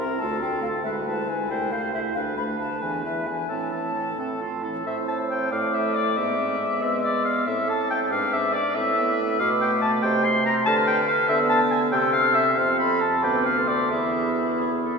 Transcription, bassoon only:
0, 0, Header, 1, 2, 480
1, 0, Start_track
1, 0, Key_signature, 0, "minor"
1, 0, Tempo, 431655
1, 944, Time_signature, 6, 3, 24, 8
1, 2391, Tempo, 451467
1, 5271, Tempo, 436047
1, 7671, Tempo, 426136
1, 13911, Tempo, 452830
1, 16462, End_track
2, 0, Start_track
2, 0, Title_t, "Bassoon"
2, 0, Program_c, 0, 70
2, 0, Note_on_c, 0, 36, 55
2, 142, Note_off_c, 0, 36, 0
2, 232, Note_on_c, 0, 38, 65
2, 861, Note_off_c, 0, 38, 0
2, 946, Note_on_c, 0, 38, 64
2, 1474, Note_off_c, 0, 38, 0
2, 1663, Note_on_c, 0, 36, 57
2, 2306, Note_off_c, 0, 36, 0
2, 2392, Note_on_c, 0, 38, 57
2, 3014, Note_off_c, 0, 38, 0
2, 3103, Note_on_c, 0, 40, 49
2, 3737, Note_off_c, 0, 40, 0
2, 3820, Note_on_c, 0, 45, 48
2, 4462, Note_off_c, 0, 45, 0
2, 4551, Note_on_c, 0, 45, 42
2, 5191, Note_off_c, 0, 45, 0
2, 5273, Note_on_c, 0, 45, 54
2, 5952, Note_off_c, 0, 45, 0
2, 6002, Note_on_c, 0, 45, 54
2, 6703, Note_off_c, 0, 45, 0
2, 6718, Note_on_c, 0, 44, 55
2, 7420, Note_off_c, 0, 44, 0
2, 7430, Note_on_c, 0, 56, 58
2, 8145, Note_off_c, 0, 56, 0
2, 8158, Note_on_c, 0, 45, 60
2, 8886, Note_on_c, 0, 44, 62
2, 8903, Note_off_c, 0, 45, 0
2, 9415, Note_off_c, 0, 44, 0
2, 9606, Note_on_c, 0, 45, 69
2, 10316, Note_off_c, 0, 45, 0
2, 10330, Note_on_c, 0, 47, 74
2, 11033, Note_off_c, 0, 47, 0
2, 11047, Note_on_c, 0, 48, 77
2, 11750, Note_off_c, 0, 48, 0
2, 11762, Note_on_c, 0, 50, 80
2, 12215, Note_off_c, 0, 50, 0
2, 12467, Note_on_c, 0, 50, 81
2, 13181, Note_on_c, 0, 48, 83
2, 13197, Note_off_c, 0, 50, 0
2, 13900, Note_off_c, 0, 48, 0
2, 13907, Note_on_c, 0, 41, 69
2, 14608, Note_on_c, 0, 38, 60
2, 14624, Note_off_c, 0, 41, 0
2, 15331, Note_on_c, 0, 40, 58
2, 15347, Note_off_c, 0, 38, 0
2, 16462, Note_off_c, 0, 40, 0
2, 16462, End_track
0, 0, End_of_file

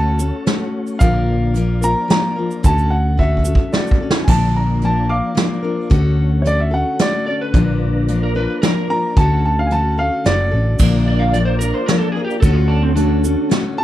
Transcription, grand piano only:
0, 0, Header, 1, 2, 480
1, 0, Start_track
1, 0, Tempo, 543478
1, 896, Time_signature, 3, 2, 24, 8
1, 12219, End_track
2, 0, Start_track
2, 0, Title_t, "Grand piano"
2, 0, Program_c, 0, 0
2, 0, Note_on_c, 0, 81, 99
2, 600, Note_off_c, 0, 81, 0
2, 875, Note_on_c, 0, 77, 97
2, 1624, Note_on_c, 0, 82, 104
2, 1627, Note_off_c, 0, 77, 0
2, 1850, Note_off_c, 0, 82, 0
2, 1863, Note_on_c, 0, 82, 111
2, 2347, Note_on_c, 0, 81, 106
2, 2354, Note_off_c, 0, 82, 0
2, 2566, Note_on_c, 0, 78, 84
2, 2589, Note_off_c, 0, 81, 0
2, 2817, Note_on_c, 0, 76, 92
2, 2818, Note_off_c, 0, 78, 0
2, 3292, Note_on_c, 0, 74, 70
2, 3311, Note_off_c, 0, 76, 0
2, 3629, Note_off_c, 0, 74, 0
2, 3748, Note_on_c, 0, 80, 64
2, 3777, Note_off_c, 0, 80, 0
2, 3794, Note_on_c, 0, 81, 106
2, 4018, Note_off_c, 0, 81, 0
2, 4030, Note_on_c, 0, 82, 77
2, 4256, Note_off_c, 0, 82, 0
2, 4283, Note_on_c, 0, 81, 86
2, 4499, Note_on_c, 0, 86, 87
2, 4503, Note_off_c, 0, 81, 0
2, 4504, Note_on_c, 0, 77, 75
2, 5185, Note_off_c, 0, 77, 0
2, 5429, Note_off_c, 0, 86, 0
2, 5670, Note_on_c, 0, 73, 68
2, 5698, Note_off_c, 0, 73, 0
2, 5715, Note_on_c, 0, 74, 101
2, 5818, Note_off_c, 0, 74, 0
2, 5830, Note_on_c, 0, 76, 71
2, 5935, Note_off_c, 0, 76, 0
2, 5951, Note_on_c, 0, 78, 88
2, 6176, Note_off_c, 0, 78, 0
2, 6190, Note_on_c, 0, 74, 96
2, 6416, Note_off_c, 0, 74, 0
2, 7862, Note_on_c, 0, 82, 104
2, 8091, Note_off_c, 0, 82, 0
2, 8103, Note_on_c, 0, 81, 101
2, 8332, Note_off_c, 0, 81, 0
2, 8350, Note_on_c, 0, 81, 81
2, 8455, Note_off_c, 0, 81, 0
2, 8471, Note_on_c, 0, 77, 87
2, 8538, Note_on_c, 0, 80, 67
2, 8569, Note_off_c, 0, 80, 0
2, 8575, Note_off_c, 0, 77, 0
2, 8587, Note_on_c, 0, 81, 91
2, 8814, Note_off_c, 0, 81, 0
2, 8822, Note_on_c, 0, 77, 91
2, 9051, Note_off_c, 0, 77, 0
2, 9061, Note_on_c, 0, 74, 101
2, 10461, Note_off_c, 0, 74, 0
2, 12173, Note_on_c, 0, 81, 104
2, 12219, Note_off_c, 0, 81, 0
2, 12219, End_track
0, 0, End_of_file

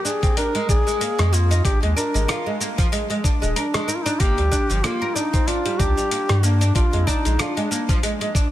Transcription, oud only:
0, 0, Header, 1, 2, 480
1, 0, Start_track
1, 0, Tempo, 638298
1, 1240, Time_signature, 4, 2, 24, 8
1, 6403, End_track
2, 0, Start_track
2, 0, Title_t, "Oud"
2, 0, Program_c, 0, 24
2, 35, Note_on_c, 0, 62, 74
2, 165, Note_off_c, 0, 62, 0
2, 170, Note_on_c, 0, 60, 76
2, 272, Note_off_c, 0, 60, 0
2, 277, Note_on_c, 0, 62, 79
2, 400, Note_off_c, 0, 62, 0
2, 412, Note_on_c, 0, 56, 78
2, 513, Note_off_c, 0, 56, 0
2, 518, Note_on_c, 0, 62, 109
2, 646, Note_off_c, 0, 62, 0
2, 653, Note_on_c, 0, 56, 77
2, 754, Note_off_c, 0, 56, 0
2, 758, Note_on_c, 0, 58, 76
2, 887, Note_off_c, 0, 58, 0
2, 891, Note_on_c, 0, 56, 79
2, 993, Note_off_c, 0, 56, 0
2, 997, Note_on_c, 0, 58, 105
2, 1126, Note_off_c, 0, 58, 0
2, 1133, Note_on_c, 0, 63, 81
2, 1234, Note_off_c, 0, 63, 0
2, 1238, Note_on_c, 0, 62, 75
2, 1360, Note_off_c, 0, 62, 0
2, 1375, Note_on_c, 0, 56, 78
2, 1469, Note_off_c, 0, 56, 0
2, 1478, Note_on_c, 0, 62, 102
2, 1607, Note_off_c, 0, 62, 0
2, 1611, Note_on_c, 0, 56, 79
2, 1713, Note_off_c, 0, 56, 0
2, 1718, Note_on_c, 0, 65, 109
2, 1840, Note_off_c, 0, 65, 0
2, 1853, Note_on_c, 0, 56, 74
2, 1954, Note_off_c, 0, 56, 0
2, 1959, Note_on_c, 0, 58, 77
2, 2087, Note_off_c, 0, 58, 0
2, 2092, Note_on_c, 0, 53, 107
2, 2153, Note_off_c, 0, 53, 0
2, 2197, Note_on_c, 0, 56, 85
2, 2319, Note_off_c, 0, 56, 0
2, 2330, Note_on_c, 0, 56, 80
2, 2427, Note_off_c, 0, 56, 0
2, 2437, Note_on_c, 0, 62, 80
2, 2566, Note_off_c, 0, 62, 0
2, 2572, Note_on_c, 0, 56, 79
2, 2673, Note_off_c, 0, 56, 0
2, 2678, Note_on_c, 0, 70, 81
2, 2756, Note_off_c, 0, 70, 0
2, 2812, Note_on_c, 0, 56, 78
2, 2913, Note_off_c, 0, 56, 0
2, 2916, Note_on_c, 0, 70, 78
2, 3039, Note_off_c, 0, 70, 0
2, 3051, Note_on_c, 0, 62, 112
2, 3148, Note_off_c, 0, 62, 0
2, 3156, Note_on_c, 0, 58, 96
2, 3279, Note_off_c, 0, 58, 0
2, 3291, Note_on_c, 0, 55, 80
2, 3388, Note_off_c, 0, 55, 0
2, 3395, Note_on_c, 0, 62, 108
2, 3525, Note_off_c, 0, 62, 0
2, 3531, Note_on_c, 0, 53, 81
2, 3593, Note_off_c, 0, 53, 0
2, 3637, Note_on_c, 0, 58, 90
2, 3766, Note_off_c, 0, 58, 0
2, 3772, Note_on_c, 0, 70, 79
2, 3868, Note_off_c, 0, 70, 0
2, 3876, Note_on_c, 0, 62, 72
2, 4006, Note_off_c, 0, 62, 0
2, 4011, Note_on_c, 0, 60, 83
2, 4113, Note_off_c, 0, 60, 0
2, 4117, Note_on_c, 0, 62, 82
2, 4239, Note_off_c, 0, 62, 0
2, 4252, Note_on_c, 0, 55, 83
2, 4353, Note_off_c, 0, 55, 0
2, 4359, Note_on_c, 0, 62, 104
2, 4487, Note_off_c, 0, 62, 0
2, 4492, Note_on_c, 0, 55, 80
2, 4593, Note_off_c, 0, 55, 0
2, 4598, Note_on_c, 0, 58, 84
2, 4727, Note_off_c, 0, 58, 0
2, 4730, Note_on_c, 0, 55, 79
2, 4833, Note_off_c, 0, 55, 0
2, 4837, Note_on_c, 0, 58, 105
2, 4966, Note_off_c, 0, 58, 0
2, 4971, Note_on_c, 0, 62, 83
2, 5067, Note_off_c, 0, 62, 0
2, 5076, Note_on_c, 0, 62, 79
2, 5199, Note_off_c, 0, 62, 0
2, 5211, Note_on_c, 0, 56, 76
2, 5308, Note_off_c, 0, 56, 0
2, 5317, Note_on_c, 0, 62, 106
2, 5446, Note_off_c, 0, 62, 0
2, 5453, Note_on_c, 0, 56, 83
2, 5554, Note_off_c, 0, 56, 0
2, 5558, Note_on_c, 0, 65, 103
2, 5680, Note_off_c, 0, 65, 0
2, 5692, Note_on_c, 0, 56, 78
2, 5793, Note_off_c, 0, 56, 0
2, 5798, Note_on_c, 0, 58, 78
2, 5927, Note_off_c, 0, 58, 0
2, 5933, Note_on_c, 0, 53, 102
2, 5994, Note_off_c, 0, 53, 0
2, 6039, Note_on_c, 0, 56, 82
2, 6160, Note_off_c, 0, 56, 0
2, 6174, Note_on_c, 0, 56, 76
2, 6269, Note_off_c, 0, 56, 0
2, 6279, Note_on_c, 0, 62, 79
2, 6403, Note_off_c, 0, 62, 0
2, 6403, End_track
0, 0, End_of_file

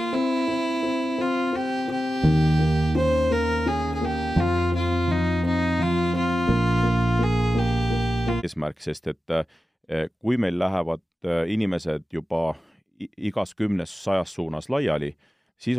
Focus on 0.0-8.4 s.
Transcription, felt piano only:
0, 0, Header, 1, 2, 480
1, 0, Start_track
1, 0, Key_signature, -4, "minor"
1, 0, Tempo, 707547
1, 76, Time_signature, 6, 3, 24, 8
1, 5718, End_track
2, 0, Start_track
2, 0, Title_t, "Felt piano"
2, 0, Program_c, 0, 0
2, 0, Control_c, 0, 64, 127
2, 0, Note_on_c, 0, 58, 40
2, 74, Note_off_c, 0, 58, 0
2, 84, Control_c, 0, 64, 0
2, 86, Note_on_c, 0, 60, 55
2, 223, Control_c, 0, 64, 127
2, 313, Note_off_c, 0, 60, 0
2, 324, Note_on_c, 0, 60, 39
2, 551, Note_off_c, 0, 60, 0
2, 561, Note_on_c, 0, 60, 43
2, 791, Note_off_c, 0, 60, 0
2, 801, Note_on_c, 0, 60, 42
2, 1026, Note_off_c, 0, 60, 0
2, 1036, Note_on_c, 0, 60, 38
2, 1264, Note_off_c, 0, 60, 0
2, 1274, Note_on_c, 0, 60, 38
2, 1511, Note_off_c, 0, 60, 0
2, 1516, Note_on_c, 0, 51, 48
2, 1527, Control_c, 0, 64, 0
2, 1634, Control_c, 0, 64, 127
2, 1756, Note_on_c, 0, 58, 38
2, 2002, Note_on_c, 0, 61, 38
2, 2232, Note_off_c, 0, 58, 0
2, 2242, Note_on_c, 0, 58, 43
2, 2473, Note_off_c, 0, 61, 0
2, 2484, Note_on_c, 0, 61, 37
2, 2710, Note_off_c, 0, 58, 0
2, 2720, Note_on_c, 0, 58, 42
2, 2933, Note_off_c, 0, 51, 0
2, 2949, Note_off_c, 0, 61, 0
2, 2954, Note_off_c, 0, 58, 0
2, 2961, Note_on_c, 0, 53, 54
2, 2970, Control_c, 0, 64, 0
2, 3069, Control_c, 0, 64, 127
2, 3201, Note_on_c, 0, 60, 43
2, 3432, Note_off_c, 0, 53, 0
2, 3442, Note_on_c, 0, 53, 39
2, 3675, Note_off_c, 0, 60, 0
2, 3685, Note_on_c, 0, 60, 41
2, 3915, Note_off_c, 0, 53, 0
2, 3925, Note_on_c, 0, 53, 41
2, 4150, Note_off_c, 0, 60, 0
2, 4161, Note_on_c, 0, 60, 39
2, 4387, Note_off_c, 0, 53, 0
2, 4393, Note_off_c, 0, 60, 0
2, 4393, Note_on_c, 0, 58, 54
2, 4409, Control_c, 0, 64, 0
2, 4525, Control_c, 0, 64, 127
2, 4625, Note_off_c, 0, 58, 0
2, 4635, Note_on_c, 0, 58, 42
2, 4868, Note_off_c, 0, 58, 0
2, 4878, Note_on_c, 0, 58, 45
2, 5110, Note_off_c, 0, 58, 0
2, 5120, Note_on_c, 0, 58, 46
2, 5351, Note_off_c, 0, 58, 0
2, 5361, Note_on_c, 0, 58, 41
2, 5599, Note_off_c, 0, 58, 0
2, 5609, Note_on_c, 0, 58, 43
2, 5718, Note_off_c, 0, 58, 0
2, 5718, End_track
0, 0, End_of_file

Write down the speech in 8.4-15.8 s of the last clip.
eesmärk, sest et e, kui meil lähevad e, inimesed juba igas kümnes sajas suunas laiali, siis